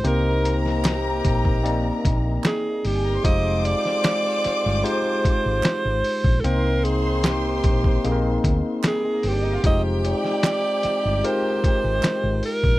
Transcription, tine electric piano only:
X:1
M:4/4
L:1/16
Q:1/4=75
K:Cm
V:1 name="Tine electric piano"
[B,CEGc]6- [B,CEGc] z [B,CEdg]6- [B,CEdg] z | [A,EFGc]6- [A,EFGc] z [A,EFGc]6- [A,EFGc] z | [B,CEcg]6- [B,CEcg] z [B,CEABg]6- [B,CEABg] z | [A,EFGc]6- [A,EFGc] z [A,EFGB]6- [A,EFGB] z |]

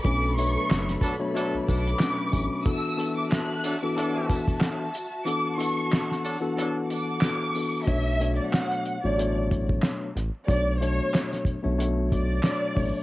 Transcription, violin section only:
X:1
M:4/4
L:1/16
Q:"Swing 16ths" 1/4=92
K:Bm
V:1 name="Violin section"
d'2 c'3 z4 z d'6 | e'3 d' f'3 d'2 z6 z | d'2 c'3 z4 z d'6 | e3 d f3 d2 z6 z |
d2 c3 z4 z d6 |]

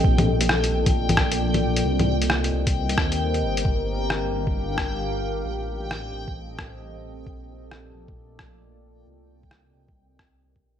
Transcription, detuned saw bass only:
X:1
M:4/4
L:1/8
Q:"Swing 16ths" 1/4=133
K:Bb
V:1 name="Detuned saw bass" clef=bass
B,,,3 B,,,4- B,,, | C,,3 C,,2 E,,2 G,,, | G,,,3 G,,,4- G,,, | A,,,3 A,,,4 A,,, |
B,,,3 B,,,4- B,,, | C,,3 C,,4 B,,, |]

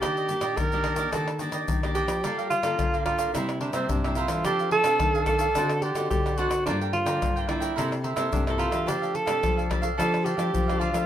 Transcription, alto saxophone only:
X:1
M:4/4
L:1/16
Q:1/4=108
K:F
V:1 name="Alto saxophone"
G4 B4 A2 z4 G2- | G2 F4 F2 E2 D C D2 F2 | G2 A4 A4 G2 G2 ^F2 | D2 F4 E4 z2 D2 F2 |
G2 A4 z2 A2 G4 F2 |]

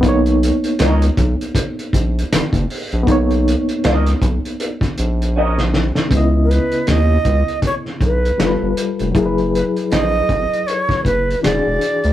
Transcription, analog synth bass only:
X:1
M:4/4
L:1/16
Q:"Swing 16ths" 1/4=79
K:B
V:1 name="Analog synth bass" clef=bass
B,,,3 z C,,2 B,,, z3 A,,,2 F,,, F,,, z A,,, | B,,,3 z C,,2 B,,, z3 A,,,4- A,,, z | C,,3 z D,,2 C,, z3 B,,,2 =G,,, G,,, z =F,,, | F,,,3 z A,,,2 G,,, z3 F,,,2 E,,, E,,, z =D,, |]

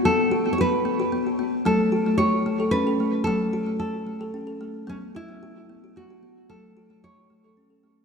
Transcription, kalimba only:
X:1
M:3/4
L:1/16
Q:1/4=112
K:F#m
V:1 name="Kalimba"
B,2 F B, F2 B, F B, F B,2 | A,2 F A, F2 A, A C A A,2 | A,2 F A, F2 A, A C A A,2 | B,2 F B, F2 B, F B, F B,2 |
A,2 F A, F2 A, A C A A,2 |]
V:2 name="Kalimba" clef=bass
z12 | F,12 | F,12 | F,12 |
F,12 |]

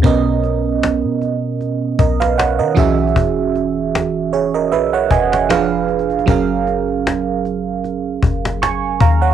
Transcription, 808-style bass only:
X:1
M:4/4
L:1/16
Q:"Swing 16ths" 1/4=77
K:F#
V:1 name="808-style bass" clef=bass
B,,,4- B,,, B,,4- B,, B,,,3 D, B,,,2 | =E,,,8 B,,,2 ^E,,,6 | F,,,8- F,,,2 F,,,3 E,,, D,,2 |]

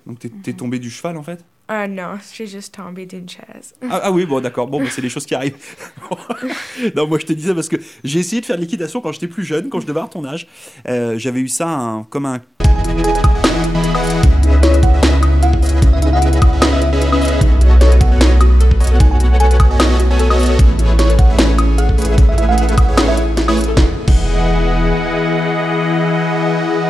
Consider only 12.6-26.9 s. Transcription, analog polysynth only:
X:1
M:4/4
L:1/16
Q:"Swing 16ths" 1/4=151
K:E
V:1 name="Analog polysynth"
[E,EGdg]6- [E,EGdg] [E,EGdf]3 z [E,EGdb]2 [E,EGdf]3 | z6 z [CGBde] [CGBde] z4 z [CGBde] [CGBde]- | [CGBde]6- [CGBde] [CGBde]3 z [CGBde]2 [CGBde]3 | [B,Fcd]6- [B,Fcd] [B,FAcf] [B,FAcd] z4 z [B,FAcd] [B,FAcf]- |
[B,FAcf]6- [B,FAcf] [B,FAcd]3 z [B,FAcg]2 [B,FAcd]3 | [EB]6- [EB] [A,EGBe] [A,EGBc] z4 z [A,EGBc] [A,EGBe]- | [A,EGBe]6- [A,EGBe] [A,EGBc]3 z3 [A,EGBc] z2 | [E,EGdf] z2 [E,EGdf]12- [E,EGdf]- |
[E,EGdf]16 |]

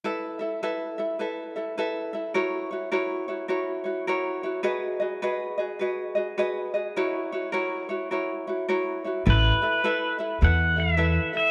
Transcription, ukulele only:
X:1
M:4/4
L:1/8
Q:"Swing" 1/4=104
K:A
V:1 name="Ukulele"
[EABe] [EAe] [EABe] [EAe] [EABe] [EAe] [EABe] [EAe] | [EF^Ac] [EFc] [EFAc] [EFc] [EFAc] [EFc] [EFAc] [EFc] | [FGB^d] [FGd] [FGBd] [FGd] [FGBd] [FGd] [FGBd] [FGd] | [EF^Ac] [EFc] [EFAc] [EFc] [EFAc] [EFc] [EFAc] [EFc] |
[EABe] [EAe] [EABe] [EAe] [EABe] [EAe] [EABe] [EAe] |]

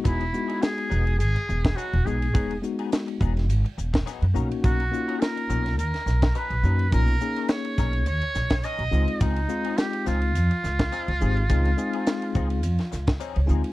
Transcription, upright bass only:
X:1
M:4/4
L:1/16
Q:"Swing 16ths" 1/4=105
K:Db
V:1 name="Upright bass" clef=bass
=E,,,2 z4 E,,,2 ^G,,, z E,,,2 z E,,, =B,,,2 | =E,,,2 z4 E,,,2 ^G,,, z E,,,2 z ^F,, _C,, z | _C,,2 z4 C,,2 E,, z C,,2 z C,, G,,2 | _C,,2 z4 C,,2 E,, z C,,2 z C,, D,, z |
D,,2 z4 D,,2 F,, z D,,2 z D,, A,,,2 | D,,2 z4 D,,2 F,, z D,,2 z D,, =D,, z |]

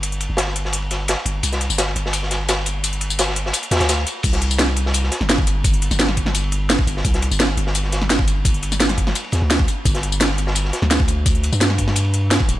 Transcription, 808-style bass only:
X:1
M:4/4
L:1/16
Q:1/4=171
K:Clyd
V:1 name="808-style bass" clef=bass
G,,,3 G,,,8- G,,,2 z G,,,2 | C,,3 G,,,3 G,,,8- G,,,2- | G,,,8 z2 E,, D,,3 z2 | C,,8- C,,2 z G,,,4- G,,,- |
G,,,3 G,,,8- G,,,2 z G,,,2 | C,,3 G,,,3 G,,,8- G,,,2- | G,,,8 z2 E,, D,,3 z2 | G,,,8- G,,,2 z D,,4- D,,- |
D,,3 G,,8- G,,2 z D,,,2 |]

